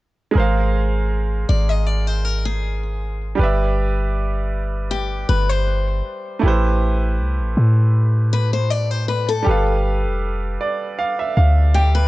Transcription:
0.31 3.33 G#3 medium
0.31 3.34 G#4 medium
0.35 1.45 G#1 loud
0.35 3.35 A#4 medium
0.35 3.36 C5 medium
0.40 3.37 F5 medium
1.49 3.35 G#1 loud
1.49 1.69 D5 medium
1.69 1.86 D#5 medium
1.86 2.07 D5 medium
2.07 2.25 C5 medium
2.25 2.44 A#4 medium
2.45 3.35 G#4 medium
3.35 5.25 G1 loud
3.35 6.37 G3 medium
3.35 6.38 G4 medium
3.39 6.39 B4 medium
3.39 6.40 D5 medium
3.44 6.41 E5 medium
4.91 5.27 G4 medium
5.29 6.02 G1 loud
5.29 5.49 B4 medium
5.49 6.39 C5 medium
6.39 9.41 A3 medium
6.39 9.42 E4 medium
6.43 7.21 A1 loud
6.43 9.43 G4 medium
6.43 9.44 B4 medium
6.48 9.45 C5 medium
7.19 7.41 C2 medium
7.40 7.56 A1 medium
7.57 9.43 A2 medium
8.33 8.52 B4 medium
8.53 8.70 C5 medium
8.70 8.91 D5 medium
8.91 9.08 C5 medium
9.08 9.28 B4 medium
9.29 9.65 A4 medium
9.43 12.07 G3 medium
9.43 12.07 G4 medium
9.47 10.07 G1 loud
9.47 12.07 A4 medium
9.47 12.07 B4 medium
9.51 10.97 F5 medium
10.06 10.58 F1 loud
10.61 10.96 D5 medium
10.99 11.18 F5 medium
11.19 11.35 E5 medium
11.37 12.07 D2 loud
11.37 11.72 F5 medium
11.74 11.94 G4 medium
11.74 12.07 G5 medium
11.95 12.07 B4 medium

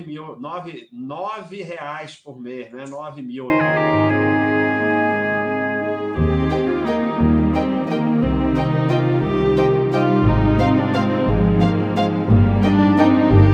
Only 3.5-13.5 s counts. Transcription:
3.50 4.10 D#3 medium
3.50 3.72 C4 soft
3.50 3.67 D#4 soft
3.50 4.11 D#4 soft
3.50 3.77 G#4 soft
3.50 3.62 C5 medium
3.50 3.79 G#5 soft
3.60 4.03 D#3 soft
3.60 3.79 G#4 medium
3.64 4.05 A#3 soft
3.69 4.00 D#4 soft
3.73 4.11 G4 medium
3.73 4.10 A#4 soft
3.77 4.11 A#5 soft
3.93 6.08 G#2 soft
3.97 6.11 C4 soft
4.02 6.49 D#4 soft
4.06 6.15 G#4 soft
4.06 5.99 G#4 soft
4.06 5.99 G#5 soft
4.11 5.96 G#3 soft
4.11 4.41 C4 soft
4.44 4.81 C4 soft
4.79 5.14 A#3 soft
5.13 5.48 G#3 soft
5.46 5.83 C4 soft
5.81 6.16 D#4 soft
5.81 6.13 G#4 soft
6.15 6.43 D#2 soft
6.15 7.19 D#3 soft
6.15 6.82 C4 soft
6.15 6.67 G4 medium
6.33 7.35 A#3 soft
6.50 7.02 D#4 soft
6.50 6.59 A#4 soft
6.50 6.59 D#5 soft
6.50 6.58 G5 soft
6.68 6.86 F4 medium
6.68 7.70 G4 soft
6.86 7.20 A#3 soft
6.86 7.20 D#4 medium
6.86 7.88 A#4 soft
6.86 6.95 A#4 soft
6.86 6.95 D#5 soft
6.86 6.95 G5 soft
7.03 7.53 D#4 soft
7.19 7.46 D#2 soft
7.19 8.24 D#3 soft
7.19 7.88 G3 soft
7.19 7.53 A#3 medium
7.36 8.24 A#3 soft
7.53 7.89 C4 medium
7.53 8.05 D#4 soft
7.53 7.63 A#4 soft
7.53 7.62 D#5 soft
7.53 7.63 G5 soft
7.72 8.91 G4 soft
7.89 9.57 D#3 soft
7.89 8.22 A#3 medium
7.89 8.24 A#4 soft
7.89 7.98 A#4 soft
7.89 7.98 D#5 soft
7.89 7.99 G5 soft
8.07 8.73 D#4 soft
8.22 8.49 C2 soft
8.22 9.24 C3 soft
8.22 8.56 C4 medium
8.40 9.40 G3 soft
8.56 9.07 C4 soft
8.56 8.91 D#4 medium
8.56 8.64 C5 soft
8.56 8.64 D#5 soft
8.56 8.66 G5 soft
8.74 9.74 D#4 soft
8.89 9.24 F4 medium
8.89 9.92 G4 soft
8.89 8.98 C5 soft
8.89 8.98 D#5 soft
8.89 8.97 G5 soft
9.08 9.57 C4 soft
9.23 9.50 C2 medium
9.23 10.28 C3 soft
9.23 9.74 G4 medium
9.41 10.28 G3 soft
9.58 9.92 D#3 soft
9.58 10.09 C4 soft
9.58 9.66 C5 soft
9.58 9.66 D#5 soft
9.58 9.66 G5 soft
9.76 10.27 D#4 soft
9.92 10.25 G3 soft
9.92 10.23 F4 medium
9.92 10.28 G4 soft
9.92 10.01 C5 soft
9.92 10.02 D#5 soft
9.92 10.01 G5 soft
10.10 10.59 C4 soft
10.26 10.52 G#1 medium
10.26 11.27 G#2 medium
10.26 10.60 G#3 medium
10.26 10.77 D#4 medium
10.43 11.43 G#3 soft
10.59 10.95 C4 medium
10.59 11.11 C4 soft
10.59 10.67 C5 soft
10.59 10.68 F5 soft
10.77 10.95 D4 medium
10.77 11.78 F4 soft
10.94 11.28 G#3 medium
10.94 11.28 C4 medium
10.94 11.95 G#4 soft
10.94 11.02 C5 soft
10.94 11.03 F5 soft
11.12 11.60 C4 soft
11.27 11.54 G#1 medium
11.27 12.31 G#2 medium
11.27 11.95 F3 medium
11.27 11.62 G#3 medium
11.45 12.31 G#3 soft
11.61 11.96 A#3 medium
11.61 12.12 C4 soft
11.61 11.69 C5 soft
11.61 11.69 F5 soft
11.61 11.70 F5 soft
11.79 12.31 F4 soft
11.96 12.29 F3 medium
11.96 12.30 G#3 medium
11.96 12.31 G#4 soft
11.96 12.06 C5 soft
11.96 12.05 F5 soft
11.96 12.06 F5 soft
12.14 12.31 C4 soft
12.29 12.56 G1 medium
12.29 13.29 G2 medium
12.29 12.98 G3 medium
12.29 12.62 A#3 medium
12.47 13.46 G3 soft
12.63 12.98 D4 medium
12.63 13.14 D#4 soft
12.63 12.71 A#4 soft
12.63 12.72 D#5 soft
12.63 12.71 G5 soft
12.81 13.54 G4 soft
12.97 13.30 C4 medium
12.97 13.30 D#4 medium
12.97 13.06 A#4 soft
12.97 13.54 A#4 soft
12.97 13.06 D#5 soft
12.97 13.07 G5 soft
13.15 13.54 D#4 soft
13.30 13.54 G1 medium
13.30 13.54 G2 medium
13.30 13.54 A#3 medium
13.30 13.54 G4 medium
13.47 13.54 G3 soft

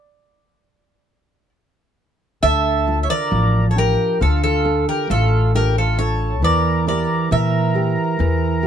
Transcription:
0.00 1.49 D5 medium
2.43 3.05 D2 loud
2.43 3.29 D3 medium
2.43 2.99 A4 loud
2.43 2.99 E5 loud
2.87 3.59 D4 soft
2.87 3.59 F4 soft
3.03 3.09 C#5 medium
3.03 3.10 E5 medium
3.10 3.66 A#4 medium
3.10 3.66 D5 loud
3.31 3.94 A1 medium
3.31 4.18 F3 medium
3.70 3.76 A4 medium
3.70 3.77 C#5 medium
3.76 4.47 D4 soft
3.76 4.47 F4 soft
3.76 4.18 G4 medium
3.76 4.22 A#4 medium
4.20 4.83 D2 medium
4.20 5.07 D3 medium
4.20 4.41 F4 medium
4.20 4.42 A4 medium
4.43 4.85 F4 medium
4.43 4.88 A4 medium
4.65 5.36 D4 soft
4.65 5.36 F4 soft
4.65 5.36 A4 medium
4.88 5.09 G4 medium
4.88 5.09 A#4 medium
5.10 6.43 A1 medium
5.10 5.96 A3 medium
5.10 5.51 F4 medium
5.10 5.52 A4 medium
5.54 5.97 D4 soft
5.54 5.98 F4 soft
5.54 5.76 G4 medium
5.54 5.98 A4 soft
5.54 5.76 A#4 medium
5.78 5.98 F4 medium
5.78 5.98 A4 medium
5.98 6.34 D4 medium
5.98 6.34 F4 soft
5.98 6.34 A4 medium
5.98 6.41 A4 medium
5.98 6.44 C#5 medium
6.42 7.05 E2 loud
6.42 7.29 E3 medium
6.42 6.85 A#4 medium
6.42 6.85 D5 medium
6.87 7.58 E4 medium
6.87 7.58 G4 soft
6.87 7.58 A#4 medium
6.87 7.29 A#4 medium
6.87 7.29 D5 medium
7.31 7.94 A#2 medium
7.31 8.17 E3 medium
7.31 8.66 A#4 medium
7.31 8.66 E5 medium
7.74 8.46 E4 soft
7.74 8.46 G4 soft
7.74 8.46 A#4 medium
8.19 8.66 E2 medium
8.19 8.66 E3 medium
8.62 8.66 E4 soft
8.62 8.66 G4 soft
8.62 8.66 A#4 medium

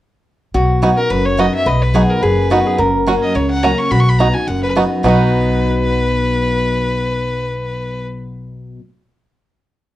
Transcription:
0.54 0.90 B1 medium
0.54 1.08 B2 medium
0.54 1.63 F#4 medium
0.82 0.97 F#3 medium
0.82 0.97 B3 medium
0.82 0.89 B3 medium
0.82 0.97 D#4 medium
0.82 0.89 D#4 medium
0.82 0.89 F#4 medium
0.82 0.96 F#4 medium
0.97 1.10 D#4 soft
0.97 1.10 F#4 medium
0.97 1.12 A#4 medium
1.10 1.46 F#1 medium
1.10 1.64 F#2 medium
1.10 1.27 B4 medium
1.26 1.41 C#5 medium
1.38 1.65 F#3 medium
1.38 1.65 B3 medium
1.38 1.45 B3 medium
1.38 1.65 D#4 medium
1.38 1.45 D#4 medium
1.38 1.66 F#4 medium
1.38 1.46 F#4 medium
1.38 1.54 D#5 medium
1.54 1.69 E5 loud
1.66 2.02 B1 medium
1.66 2.20 B2 medium
1.66 2.24 B4 loud
1.66 1.84 D#5 medium
1.82 1.97 B4 medium
1.94 2.21 F#3 medium
1.94 2.21 B3 medium
1.94 2.01 B3 medium
1.94 2.22 D#4 medium
1.94 2.02 D#4 medium
1.94 2.22 F#4 loud
1.94 2.02 F#4 medium
1.94 2.12 G#4 medium
2.10 2.24 A#4 medium
2.22 2.59 F#1 medium
2.22 2.76 F#2 medium
2.22 2.49 G#4 medium
2.22 2.79 B4 medium
2.50 2.77 F#3 medium
2.50 2.78 B3 medium
2.50 2.58 B3 medium
2.50 2.78 D#4 medium
2.50 2.58 D#4 medium
2.50 2.65 F#4 medium
2.50 2.78 F#4 medium
2.50 2.58 F#4 medium
2.66 2.78 G#4 medium
2.78 3.15 F#1 medium
2.78 3.32 F#2 medium
2.78 3.95 A#4 loud
3.07 3.34 F#3 medium
3.07 3.34 A#3 medium
3.07 3.14 C#4 medium
3.07 3.34 C#4 medium
3.07 3.14 F#4 medium
3.07 3.34 F#4 loud
3.22 3.37 D#5 medium
3.35 3.72 C#2 medium
3.35 3.89 C#3 medium
3.35 3.50 C#5 medium
3.50 3.65 F#5 loud
3.63 3.90 F#3 medium
3.63 3.90 A#3 medium
3.63 3.70 C#4 medium
3.63 3.91 C#4 loud
3.63 3.70 F#4 medium
3.63 3.91 F#4 medium
3.63 3.80 A#5 medium
3.79 3.92 C#6 loud
3.91 4.28 B1 medium
3.91 4.45 B2 medium
3.91 4.87 F#4 medium
3.91 4.02 B5 medium
4.00 4.11 C#6 loud
4.09 4.20 B5 medium
4.19 4.34 F#3 medium
4.19 4.34 B3 medium
4.19 4.27 B3 medium
4.19 4.34 D#4 medium
4.19 4.27 D#4 medium
4.19 4.33 F#4 medium
4.19 4.27 F#4 medium
4.19 4.35 A#5 medium
4.34 4.48 D#4 soft
4.34 4.47 F#4 medium
4.34 4.49 G#5 medium
4.47 4.84 F#1 medium
4.47 5.01 F#2 medium
4.47 4.62 F#5 medium
4.63 4.71 B4 loud
4.75 5.03 F#3 medium
4.75 5.03 B3 medium
4.75 4.83 B3 medium
4.75 5.03 D#4 medium
4.75 4.83 D#4 medium
4.75 5.03 F#4 medium
4.75 4.83 F#4 medium
5.03 8.75 B1 medium
5.03 8.78 B2 medium
5.03 8.79 F#3 medium
5.03 8.79 B3 medium
5.03 8.75 B3 medium
5.03 8.79 D#4 medium
5.03 8.76 D#4 medium
5.03 8.75 F#4 medium
5.03 8.79 F#4 medium
5.03 8.05 B4 medium
5.08 8.77 F#4 medium

